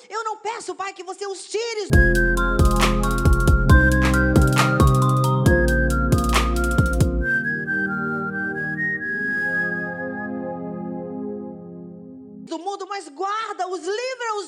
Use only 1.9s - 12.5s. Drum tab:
HH |x-----------x-----------x-----------x--x--x--x--x-----------x---x---x---x---x---x---x-----------|x-----------x-----------x-----------x--x--x--x--x-----------x---x---x---x---x---x---x-----------|x-----------x-----------x-----------x--x--x--x--x-----------x---x---x---x---x---x---x-----------|------------------------------------------------------------------------------------------------|
CP |------------------------------------------------x-----------------------------------------------|------------------x-----------------------------x-----------------------------------------------|------------------------------------------------x-----------------------------------------------|------------------------------------------------------------------------------------------------|
BD |o-----------------------------------o-----------------------------------o-----------o-----------|o-----------------------------------o-----------------------o-----------------------------------|o-----------------------------------o-----------------------------------o-----------o-----------|------------------------------------------------------------------------------------------------|

HH |------------------------------------------------------------------------------------------------|------------------------------------------------------------------------------------------------|
CP |------------------------------------------------------------------------------------------------|------------------------------------------------------------------------------------------------|
BD |------------------------------------------------------------------------------------------------|------------------------------------------------------------------------------------------------|